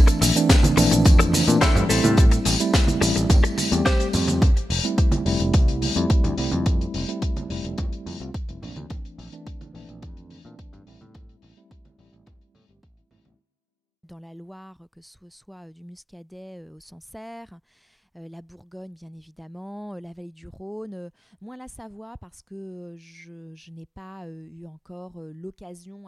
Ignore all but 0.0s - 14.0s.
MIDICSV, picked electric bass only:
0, 0, Header, 1, 2, 480
1, 0, Start_track
1, 0, Tempo, 560748
1, 1863, Time_signature, 4, 2, 24, 8
1, 12012, End_track
2, 0, Start_track
2, 0, Title_t, "Picked electric bass"
2, 0, Program_c, 0, 34
2, 184, Note_on_c, 0, 34, 95
2, 259, Note_off_c, 0, 34, 0
2, 663, Note_on_c, 0, 34, 95
2, 738, Note_off_c, 0, 34, 0
2, 785, Note_on_c, 0, 34, 95
2, 903, Note_on_c, 0, 41, 69
2, 915, Note_off_c, 0, 34, 0
2, 1191, Note_off_c, 0, 41, 0
2, 1265, Note_on_c, 0, 46, 74
2, 1338, Note_off_c, 0, 46, 0
2, 1506, Note_on_c, 0, 43, 89
2, 1579, Note_off_c, 0, 43, 0
2, 1625, Note_on_c, 0, 33, 90
2, 1699, Note_off_c, 0, 33, 0
2, 1746, Note_on_c, 0, 45, 93
2, 2032, Note_off_c, 0, 45, 0
2, 2105, Note_on_c, 0, 33, 93
2, 2179, Note_off_c, 0, 33, 0
2, 2584, Note_on_c, 0, 33, 97
2, 2659, Note_off_c, 0, 33, 0
2, 2704, Note_on_c, 0, 33, 93
2, 2778, Note_off_c, 0, 33, 0
2, 3185, Note_on_c, 0, 40, 94
2, 3258, Note_off_c, 0, 40, 0
2, 3543, Note_on_c, 0, 41, 91
2, 3831, Note_off_c, 0, 41, 0
2, 4023, Note_on_c, 0, 29, 90
2, 4098, Note_off_c, 0, 29, 0
2, 4502, Note_on_c, 0, 29, 95
2, 4578, Note_off_c, 0, 29, 0
2, 4623, Note_on_c, 0, 29, 90
2, 4741, Note_on_c, 0, 36, 73
2, 4754, Note_off_c, 0, 29, 0
2, 5030, Note_off_c, 0, 36, 0
2, 5103, Note_on_c, 0, 41, 75
2, 5177, Note_off_c, 0, 41, 0
2, 5342, Note_on_c, 0, 38, 81
2, 5417, Note_off_c, 0, 38, 0
2, 5463, Note_on_c, 0, 36, 85
2, 5538, Note_off_c, 0, 36, 0
2, 5584, Note_on_c, 0, 41, 89
2, 5871, Note_off_c, 0, 41, 0
2, 5943, Note_on_c, 0, 29, 92
2, 6019, Note_off_c, 0, 29, 0
2, 6422, Note_on_c, 0, 29, 98
2, 6498, Note_off_c, 0, 29, 0
2, 6544, Note_on_c, 0, 29, 91
2, 6618, Note_off_c, 0, 29, 0
2, 6903, Note_on_c, 0, 41, 75
2, 6978, Note_off_c, 0, 41, 0
2, 7022, Note_on_c, 0, 36, 77
2, 7097, Note_off_c, 0, 36, 0
2, 7264, Note_on_c, 0, 29, 76
2, 7338, Note_off_c, 0, 29, 0
2, 7382, Note_on_c, 0, 34, 80
2, 7458, Note_off_c, 0, 34, 0
2, 7502, Note_on_c, 0, 38, 81
2, 7577, Note_off_c, 0, 38, 0
2, 7861, Note_on_c, 0, 34, 92
2, 7938, Note_off_c, 0, 34, 0
2, 8342, Note_on_c, 0, 34, 96
2, 8418, Note_off_c, 0, 34, 0
2, 8463, Note_on_c, 0, 34, 91
2, 8583, Note_on_c, 0, 41, 69
2, 8596, Note_off_c, 0, 34, 0
2, 8871, Note_off_c, 0, 41, 0
2, 8944, Note_on_c, 0, 46, 74
2, 9018, Note_off_c, 0, 46, 0
2, 9184, Note_on_c, 0, 43, 77
2, 9258, Note_off_c, 0, 43, 0
2, 9304, Note_on_c, 0, 33, 82
2, 9379, Note_off_c, 0, 33, 0
2, 9425, Note_on_c, 0, 45, 86
2, 9711, Note_off_c, 0, 45, 0
2, 9783, Note_on_c, 0, 33, 92
2, 9858, Note_off_c, 0, 33, 0
2, 10262, Note_on_c, 0, 33, 90
2, 10338, Note_off_c, 0, 33, 0
2, 10381, Note_on_c, 0, 33, 88
2, 10456, Note_off_c, 0, 33, 0
2, 10741, Note_on_c, 0, 45, 72
2, 10818, Note_off_c, 0, 45, 0
2, 10862, Note_on_c, 0, 31, 73
2, 10937, Note_off_c, 0, 31, 0
2, 10983, Note_on_c, 0, 33, 79
2, 11134, Note_off_c, 0, 33, 0
2, 11221, Note_on_c, 0, 33, 81
2, 11298, Note_off_c, 0, 33, 0
2, 11342, Note_on_c, 0, 33, 75
2, 11417, Note_off_c, 0, 33, 0
2, 12012, End_track
0, 0, End_of_file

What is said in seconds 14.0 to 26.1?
dans la Loire que ce soit du Muscadet au Sancerre la Bourgogne bien évidemment, euh, la vallée du Rhône, euh, moins la Savoie parce que je, n'ai pas eu encore l'occasion,